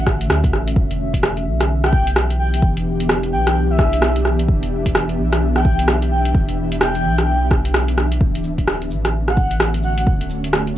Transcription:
Already playing: A1 D3 A3 C#4 F#4 E5
0.07 kick, cross-stick
0.21 closed hi-hat
0.30 D2, cross-stick
0.44 kick, closed hi-hat
0.53 A1, cross-stick
0.68 closed hi-hat
0.76 E1 E3, kick
0.91 closed hi-hat
1.01 B3
1.14 kick, closed hi-hat
1.23 cross-stick
1.37 closed hi-hat
1.46 B1 G4
1.61 cross-stick, closed hi-hat
1.68 D4
1.84 G5, cross-stick
1.93 kick
2.07 closed hi-hat
2.16 cross-stick
2.30 closed hi-hat
2.39 G5
2.54 G5, closed hi-hat
2.62 E1, kick
2.77 closed hi-hat
2.83 E5
3.00 closed hi-hat
3.09 cross-stick
3.23 closed hi-hat
3.32 B1 G5
3.47 cross-stick, closed hi-hat
3.70 E5
3.79 kick, cross-stick
3.93 closed hi-hat
4.02 cross-stick
4.16 closed hi-hat
4.25 cross-stick
4.39 closed hi-hat
4.48 E1, kick
4.63 closed hi-hat
4.86 kick, closed hi-hat
4.95 cross-stick
5.09 closed hi-hat
5.18 B1
5.32 cross-stick, closed hi-hat
5.56 G5, cross-stick
5.65 kick
5.79 closed hi-hat
5.88 cross-stick
6.02 closed hi-hat
6.12 G5
6.25 G5, closed hi-hat
6.35 E1, kick
6.49 closed hi-hat
6.72 closed hi-hat
6.81 G5, cross-stick
6.95 closed hi-hat
7.05 B1
7.18 cross-stick, closed hi-hat
7.51 kick, cross-stick
7.65 closed hi-hat
7.74 cross-stick
7.88 closed hi-hat
7.98 cross-stick
8.12 closed hi-hat
8.21 D1 D3, kick
8.35 closed hi-hat
8.42 A3, cabasa
8.58 C#4, kick, closed hi-hat
8.68 cross-stick
8.82 closed hi-hat
8.91 A1, cabasa
9.05 cross-stick, closed hi-hat
9.28 F#4 F#5, cross-stick
9.37 kick, cabasa
9.51 closed hi-hat
9.60 cross-stick
9.74 closed hi-hat
9.83 F#5, cabasa
9.92 E5
9.98 F#5, closed hi-hat
10.07 D1, kick
10.21 closed hi-hat
10.30 cabasa
10.44 closed hi-hat
10.53 cross-stick
10.67 closed hi-hat

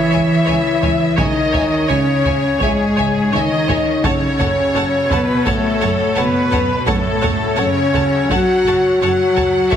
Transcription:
Already playing: E3 C#4 E4 G#4 C#5 E5
0.11 C#2 C#5 E5 G#5
0.45 C#2 C#5 E5 G#5
0.81 C#2 C#5 E5 G#5, taiko low
1.17 C#2 D#3 C#4 D#4 G#4 C#5 D#5 E5 G#5, taiko
1.52 C#2 C#5 E5 G#5, taiko low
1.88 C#2 C#3 C#4 C#5 E5 G#5
2.24 C#2 C#5 E5 G#5, taiko low
2.59 C#2 G#2 G#3 G#4 C#5 E5 G#5, taiko
2.96 C#2 C#5 E5 G#5
3.32 C#2 D#3 D#4 C#5 D#5 E5 G#5
3.68 C#2 C#5 E5 G#5, taiko low
4.04 F#1 C#3 C#4 F#4 A4 C#5 F#5 A5, taiko
4.39 F#1 A4 C#5 F#5 A5, taiko low
4.74 F#1 A4 C#5 F#5 A5
5.10 F#1 B2 B3 A4 B4 C#5 F#5 A5, taiko low
5.46 F#1 A2 A3 A4 C#5 F#5 A5, taiko
5.81 F#1 A4 C#5 F#5 A5
6.16 F#1 B2 B3 A4 B4 C#5 F#5 A5
6.51 F#1 A4 C#5 F#5 A5, taiko low
6.87 F#1 A2 A3 C#4 F#4 A4 C#5 F#5 A5, taiko
7.22 F#1 A4 C#5 F#5 A5, taiko low
7.56 F#1 C#3 C#4 A4 C#5 F#5 A5
7.93 F#1 A4 C#5 F#5 A5, taiko low
8.30 F#1 F#3 F#4 A4 C#5 F#5 A5, taiko
8.65 F#1 A4 C#5 F#5 A5
9.01 F#1 F#3 F#4 A4 C#5 F#5 A5
9.36 F#1 A4 C#5 F#5 A5, taiko low
9.71 A1 E3 C#4 E4 A4 C#5 E5 A5, taiko

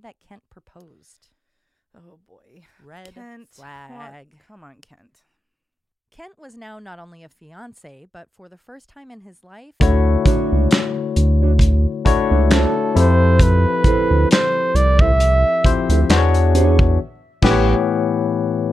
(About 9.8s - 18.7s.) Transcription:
9.81 D2 D3 A3 E4 F#4 C#5, kick, closed hi-hat
10.26 D4 F#4 C#5, kick, closed hi-hat
10.52 C#2
10.71 snare, clap, closed hi-hat
11.16 D2, closed hi-hat
11.42 D4 F#4 C#5
11.59 kick, closed hi-hat
12.05 C#2 A3 D4 E4 F#4 C#5, kick, closed hi-hat
12.30 C#2 D4 F#4 C#5
12.50 D4 F#4 A4 C#5, snare, clap, closed hi-hat
12.95 F2 F3 C4 E4 G4 A4 C5, closed hi-hat
13.40 B4, kick, closed hi-hat
13.84 E4 A4 C5, kick, closed hi-hat
14.11 D2
14.31 C5, snare, clap, closed hi-hat
14.75 C2 D5, closed hi-hat
14.99 E4 A4 C5 E5, kick
15.20 closed hi-hat
15.64 D2 F3 C4 E4 G4 C5, kick, closed hi-hat
15.89 D2 E4 A4 C5, closed hi-hat
16.10 E2 E3 B3 D4 F#4 G#4 C5, muted clean electric guitar stroke, snare, clap, closed hi-hat
16.18 C#5
16.34 closed hi-hat
16.55 D4 G#4 C#5, closed hi-hat
16.79 kick
17.42 A1 A2 E3 B3 G4 B4 C#5, kick, snare, crash
17.51 C#5

